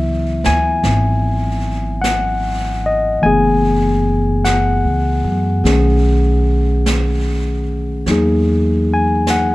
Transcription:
Already playing: C#2 E3 F#3 B3 E4 E5
0.44 D2 G#5, snare
0.83 G#1, brush sweep, snare
2.02 F#5, brush sweep, snare, hi-hat pedal
2.86 D#5
3.22 F#1 E3 A3 B3 G#5, brush sweep
3.26 G#4
4.45 F#5, brush sweep, snare, hi-hat pedal
4.85 C#2
5.24 F#2
5.64 B1 D#3 A3 C#4 G#4, brush sweep, snare
6.86 brush sweep, snare, hi-hat pedal
8.06 E2 F#3 A#3 D#4, brush sweep, snare
8.11 G#4
8.94 G#5
9.27 F#5, brush sweep, snare, hi-hat pedal

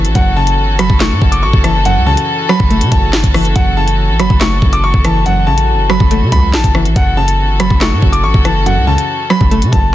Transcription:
Already playing: F#2 E3 F#3 A3 C#4 F#4 A4
0.05 A1, closed hi-hat
0.15 F#1 F#2 E3 F#5, kick, closed hi-hat
0.36 C#3 A5
0.47 closed hi-hat
0.58 G1
0.74 F#1
0.79 F#3 B5, cross-stick, closed hi-hat
0.90 F#1, kick
1.00 A3 C#6, snare, clap, closed hi-hat
1.11 A2
1.21 F#1 F#2, kick
1.32 D6, closed hi-hat
1.43 A1 C#6
1.53 F#1, kick
1.64 E3 A5, cross-stick, closed hi-hat
1.85 F#2 F#5, closed hi-hat
1.96 C#2
2.06 C#3 A5
2.17 closed hi-hat
2.49 F#3 B5, cross-stick
2.60 F#1, kick
2.70 A3, closed hi-hat
2.81 C#3, closed hi-hat
2.91 F#1 F#2 A5, kick, closed hi-hat
3.13 G1, snare, clap
3.24 F#1, kick, closed hi-hat
3.34 E3, cross-stick, open hi-hat
3.45 closed hi-hat
3.56 F#1 F#2 F#5, kick, closed hi-hat
3.77 C#3 A5
3.88 closed hi-hat
4.09 A1
4.19 F#1 F#3 B5, cross-stick, closed hi-hat
4.30 F#1, kick
4.40 A3 C#6, snare, clap, closed hi-hat
4.62 F#1 F#2, kick
4.73 D6, closed hi-hat
4.84 C#6
4.94 F#1, kick
5.05 E3 A5, cross-stick, closed hi-hat
5.26 F#2 F#5, closed hi-hat
5.47 A1 C#3 A5
5.58 closed hi-hat
5.74 F#1
5.90 F#3 B5, cross-stick
6.00 F#1, kick
6.11 A3, closed hi-hat
6.21 C#3
6.32 C#2 F#2 B5, kick, closed hi-hat
6.53 A1 A5, snare, clap
6.64 F#1, kick, closed hi-hat
6.75 E3, cross-stick
6.85 A1, closed hi-hat
6.96 F#1 F#2 C#4 F#4 A4 F#5, kick, closed hi-hat
7.17 C#3 A5
7.28 closed hi-hat
7.38 G1
7.54 F#1
7.60 F#3 B5, cross-stick, closed hi-hat
7.70 F#1, kick
7.81 A3 C#6, snare, clap, closed hi-hat
7.92 A2
8.02 F#1 F#2, kick
8.12 D6, closed hi-hat
8.24 A1 C#6
8.34 F#1, kick
8.45 E3 A5, cross-stick, closed hi-hat
8.66 F#2 F#5, closed hi-hat
8.77 C#2
8.87 C#3 A5
8.98 closed hi-hat
9.30 F#3 B5, cross-stick
9.41 F#1, kick
9.51 A3, closed hi-hat
9.62 C#3, closed hi-hat
9.72 F#1 F#2 A5, kick, closed hi-hat

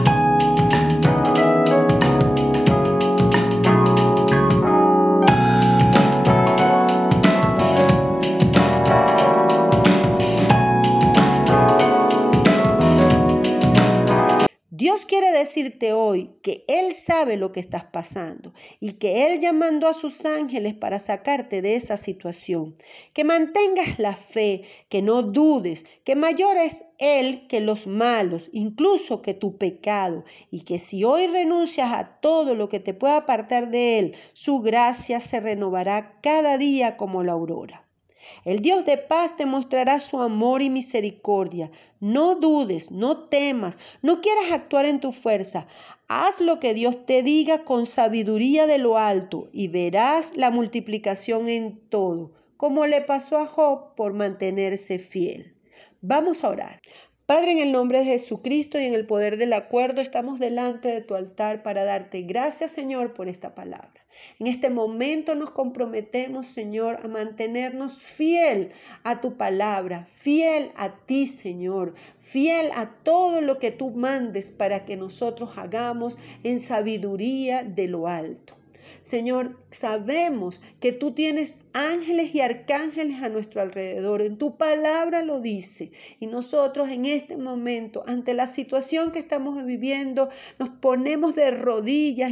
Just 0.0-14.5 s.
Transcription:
0.05 C#2 E3 B3 C#4 D#4 G#5, kick, closed hi-hat
0.11 G#4
0.40 closed hi-hat
0.57 kick, closed hi-hat
0.70 D#2, cross-stick, closed hi-hat
0.90 closed hi-hat
1.03 C#2 E3 B3 C#4 E4 G#4 D#5, kick, closed hi-hat
1.07 D#4 B4
1.23 D#3 E3 B3 C#4, closed hi-hat
1.27 G#4
1.35 E5, closed hi-hat
1.66 closed hi-hat
1.71 C#5
1.89 kick, closed hi-hat
2.01 C#2 F3 B3 C#4 D#4, cross-stick, closed hi-hat
2.06 G#4
2.21 kick
2.37 closed hi-hat
2.54 cross-stick, closed hi-hat
2.66 F#1 F#3 A#3 C#4 E4, kick, closed hi-hat
2.71 G#4
2.85 closed hi-hat
3.01 closed hi-hat
3.18 A#1, kick, closed hi-hat
3.32 cross-stick, closed hi-hat
3.51 closed hi-hat
3.64 B1 F#3 A3 C#4 E4 G#4 C#5, closed hi-hat
3.68 D#4 G#4
3.74 E4
3.86 closed hi-hat
3.97 cross-stick, closed hi-hat
4.17 muted fingered electric bass stroke, closed hi-hat
4.28 C#2 A3 E4, closed hi-hat
4.32 G#4 C#5
4.50 kick, closed hi-hat
4.62 F#3 G#3 C#4 D#4
4.67 G#4
5.22 G5
5.27 B1 F#3 B3 C#4 E4 G#5, kick, closed hi-hat, crash, muted conga
5.32 A4
5.60 closed hi-hat, muted conga, high conga
5.79 kick, closed hi-hat, high conga
5.93 C#2 F#3 B3 C#4 E4, finger snap, snare, closed hi-hat, muted conga, high conga
5.97 A4
6.12 closed hi-hat
6.25 B1 F#3 B3 C#4 E4, kick, closed hi-hat, low conga
6.30 A4
6.46 B3 E4 A4 C#5, closed hi-hat
6.58 B3 E4 A4 C#5 F#5, closed hi-hat, muted conga, low conga
6.89 closed hi-hat
7.11 kick, closed hi-hat, high conga
7.23 B3 E4 A4 C#5 E5, finger snap, snare, closed hi-hat, muted conga
7.43 kick, high conga
7.56 F#1 E3 G3 A#3 C#4 E4 F#4, open hi-hat, muted conga
7.61 F#4
7.76 C#5, snare, closed hi-hat
7.89 kick, closed hi-hat, muted conga
8.21 closed hi-hat, muted conga, high conga
8.40 E1, kick, closed hi-hat, high conga
8.53 G3 A#3 C#4, finger snap, snare, closed hi-hat, muted conga, high conga
8.58 E4 F#4
8.73 closed hi-hat
8.85 G3 A3, kick, closed hi-hat, low conga
8.89 C#4 E4 F#4
8.95 A#3
9.08 A#3 E4 G4 C#5, closed hi-hat
9.18 A#3 E4 G4 C#5, closed hi-hat, muted conga, low conga
9.50 closed hi-hat, muted conga
9.72 kick, closed hi-hat, high conga
9.85 finger snap, snare, closed hi-hat, muted conga
10.04 kick, high conga
10.18 A#1, open hi-hat, muted conga
10.38 snare, closed hi-hat
10.50 B1 C#3 A3 B3 C#4 E4 G#5, kick, closed hi-hat, muted conga
10.54 F#4
10.82 closed hi-hat, muted conga, high conga
11.01 kick, closed hi-hat, high conga
11.14 C#2 A3 B3 C#4, finger snap, snare, closed hi-hat, muted conga, high conga
11.18 E4 F#4
11.34 closed hi-hat
11.46 B1 A3 B3 C#4, kick, closed hi-hat, muted conga, low conga
11.51 D#4 G#4
11.58 E4
11.68 B3 E4 A4 C#5, closed hi-hat
11.79 B3 E4 A4 C#5 F#5, closed hi-hat, low conga
12.10 closed hi-hat, muted conga
12.33 kick, closed hi-hat, high conga
12.45 B3 E4 A4 C#5 E5, finger snap, snare, closed hi-hat, muted conga
12.65 kick, high conga
12.78 E2 F#3 G#3 B3 D#4 E4 F#4 D#5, open hi-hat, muted conga
12.83 F#4
12.98 C#5, snare, closed hi-hat
13.10 kick, closed hi-hat
13.29 closed hi-hat
13.43 closed hi-hat, muted conga, high conga
13.61 B1, kick, closed hi-hat, high conga
13.75 G#3 B3 D#4, finger snap, snare, closed hi-hat, high conga
13.79 E4 F#4
13.94 closed hi-hat
14.07 G#3 B3 D#4, closed hi-hat, muted conga, low conga
14.11 E4 G4
14.19 G#4
14.29 B3 F#4 G#4 D#5, closed hi-hat
14.40 B3 F#4 G#4 D#5, snare, closed hi-hat, muted conga, low conga

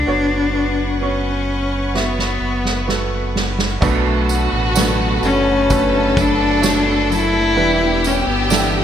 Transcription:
Already playing: D4 F#5
0.07 F#1 B3 F#4 B4 C#5 C#6
0.53 B3 F#4 B4
1.01 B3 C#4 F#4 C#5
1.94 B3 F#4 E5, snare
2.19 snare
2.41 F#1
2.65 snare
2.87 B3 F#4 A4, snare
3.36 snare
3.59 snare
3.81 B1 B2 F#3 A3 D4 F#4 B4 A5, kick, crash, tambourine
4.04 A3 D4 F#4
4.29 ride, tambourine
4.53 A1, ride
4.75 B2 D3 F#3 A3 B3 D4 F#4 B4, snare, ride, tambourine
5.21 F#1 F#3 A3 C#4 D4 F#4, ride, tambourine
5.46 A3 F#4
5.69 D3 A3 F#4 A4 B4, kick, ride, tambourine
5.92 A3 D4 F#4
6.15 F#3 A3 D4 F#4, kick, ride, tambourine
6.21 D4
6.62 B2 F#3 A3 D4 F#4 C#5, snare, tambourine
6.86 A3 D4 F#4
7.09 F#3 A3 D4 E4 F#4, ride, tambourine
7.33 A3 D4 F#4
7.56 E1 E3 G3 B3 D4 E4 G4 B4 G5 E6, ride
7.80 B3 D4 G4
8.04 C#4, ride, tambourine
8.27 G1 B3, ride
8.50 E3 G3 B3 D4 E4 G4 A4, snare, tambourine

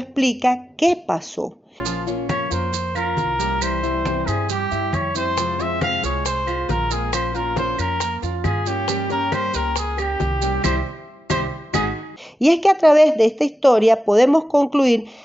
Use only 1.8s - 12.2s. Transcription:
Already playing: A#1 F4
1.84 F3 A#3 C#4 F4, high conga, maracas
2.07 A#3 C#4 F4 C#5, high conga, maracas
2.28 F3 A#3 C#4 F4 C#5, high conga, claves, maracas
2.50 F2 A#3 C#4 F4 A#4 C5, high conga, maracas
2.73 muted nylon-string guitar stroke, high conga, maracas
2.95 A#3 C#4 F4 A#4 F5, high conga, claves, maracas
3.17 C2, high conga, maracas
3.39 G3 A#3 C#4 F4 G4, high conga, maracas
3.61 C3 E3 G3 C4 E4 C5, high conga, claves, maracas
3.83 E3 G3 C4 E4 E5, high conga, maracas
4.05 C3 E3 G3 C4 E4 C5, high conga, maracas
4.27 G2 G3 C4 E4 G#4, claves, maracas
4.49 G3 G4, muted nylon-string guitar stroke, high conga, maracas
4.71 G2 G3 C4 E4 E5, high conga, maracas
4.93 F2 C#5, high conga, claves, maracas
5.15 G3 C4 E4 C5, high conga, maracas
5.37 C3 F3 G#3 C4 F4, high bongo, high conga, maracas
5.59 F3 G#3 C4 F4 C5 E5, high bongo, high conga, maracas
5.81 C3 F3 G#3 C4 F4 F5, high bongo, high conga, claves, maracas
6.03 C2 G#3 C4 F4 G#4 C#5, high bongo, high conga, maracas
6.25 C5, muted nylon-string guitar stroke, high bongo, high conga, maracas
6.46 G#3 C4 F4 F5, high bongo, high conga, claves, maracas
6.69 A#1 A#4, high bongo, low bongo, high conga, maracas
6.91 G#3 A#3 C4 F4 G#4 A#4, high conga, maracas
7.12 F3 A#3 C#4 F4 C5, high bongo, high conga, claves, maracas
7.34 A#3 C#4 F4 A#4 F5, high bongo, high conga, maracas
7.56 F3 A#3 C#4 F4 C5 C#5, high bongo, high conga, maracas
7.78 F2 A#3 C#4 F4 A#4, high bongo, claves, maracas
8.00 A#3 A#4, muted nylon-string guitar stroke, high bongo, high conga, maracas
8.22 F2 A#3 C#4 F4 F5, high bongo, high conga, maracas
8.44 G2 G#4, high bongo, low bongo, high conga, claves, maracas
8.66 A#3 C#4 F4 G4 C#5, high conga, maracas
8.88 G3 A#3 C#4 G4, high bongo, high conga, maracas
9.10 A#3 C#4 G4 A#4 C#5, high bongo, high conga, maracas
9.32 G3 A#3 C#4 G4 C5, high bongo, high conga, claves, maracas
9.54 C#2 A#3 C#4 G4 A#4, high bongo, high conga, maracas
9.76 G#4, muted nylon-string guitar stroke, high bongo, high conga, maracas
9.97 A#3 C#4 G4 G5, high bongo, high conga, claves, maracas
10.20 C2, high bongo, low bongo, high conga, maracas
10.41 G3 A#3 C#4 G4, high conga, maracas
10.64 C2 G3 C4 E4 G4 C5, low bongo, high conga, claves, maracas
11.30 C2 G3 C4 E4 G4 C5, low bongo, high conga, claves, maracas
11.73 G#1 G#3 C4 D#4 F#4 G#4, low bongo, high conga, claves, maracas

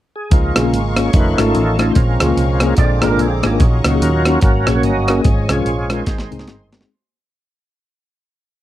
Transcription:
0.16 G#4
0.31 C#2 C#3 F3 G#3 A#3 D#4 F4 F5 G#5 A#5 C#6, kick, closed hi-hat
0.55 A#1 A#3 C#4 F4 G#4, cross-stick, closed hi-hat
0.63 A#3 C#4 F4 A#4
0.73 G#1, closed hi-hat
0.96 A#3 C#4 F4 G#4 C#5, cross-stick, closed hi-hat
1.13 F1 D#3 A3 C#4 D#4 F4 B4 D#5 A5, kick, closed hi-hat
1.38 G#1 A3 C#4 D#4 F4 A4, cross-stick, closed hi-hat
1.46 A3 C#4 D#4 F4
1.55 A1, closed hi-hat
1.78 A3 C#4 D#4 F4, cross-stick, closed hi-hat
1.86 A3 C#4 D#4 F4
1.91 F3 C5
1.95 A#1 A#2 G#3 C4 C#4 F4 A#4 F5 G#5 A#5 C#6, kick, closed hi-hat
2.20 C#2 A#3 C#4 F4 G#4, cross-stick, closed hi-hat
2.28 A#3 C#4 F4 A#4
2.37 C2, closed hi-hat
2.60 A#3 C#4 F4 G#4, cross-stick, closed hi-hat
2.77 A#1 A#2 D3 G#3 F4 D5 G#5 D6, kick, closed hi-hat
2.81 C4
3.02 A#3 D4 F4 G#4 A#4, cross-stick, closed hi-hat
3.11 A#3 D4 F4 A#4
3.19 A#1 C4 G#4, closed hi-hat
3.43 G#1 A#3 C#4 D4 D#4 F4 G#4, cross-stick, closed hi-hat
3.52 A#3 D4 F4 A#4
3.60 A#1 A#2 F#3 C#4 F4 D#5 C#6, kick, closed hi-hat
3.84 C#2 A#3 C#4 D#4 F#4, cross-stick, closed hi-hat
3.93 A#3 C#4 D#4 G#4
4.01 D#2 C#4 F#4 A#4, closed hi-hat
4.25 A#3 C#4 D#4 F#4, cross-stick, closed hi-hat
4.41 G#1 G#2 F#3 A#3 C#4 F#4 A#4 C#5 G#5, kick, closed hi-hat
4.67 A#1 A#3 C#4 F#4 G#4 C#5, cross-stick, closed hi-hat
4.75 A#3 C#4 F#4 A#4
4.83 G1 D#5, closed hi-hat
5.08 A#3 C#4 F#4 G#4 A#4 D#5, cross-stick, closed hi-hat
5.18 A#3 C#4 F#4 A#4
5.24 G#1 G#2 F3 G#3 C#4 F5 C#6, kick, closed hi-hat
5.49 C2 G#3 C#4 F4 G#4 C#5, cross-stick, closed hi-hat
5.53 F4
5.57 G#3 C#4 F4 A#4
5.65 A#1, closed hi-hat
5.83 C#5
5.90 G#3 C#4 D#4 F4 G#4 A#4 C5, cross-stick, closed hi-hat
6.06 G#1 G#2 D#3 G#3 C4 C5 D#5 C6, kick, snare, closed hi-hat
6.18 snare
6.31 C2 G#3 C4 D#4 G#4, closed hi-hat
6.39 G#3 C4 D#4 G#4, snare
6.47 G1, snare, closed hi-hat
6.72 G#3 C4 D#4 A#4, snare, closed hi-hat
6.80 G#3 C4 D#4 G#4, snare

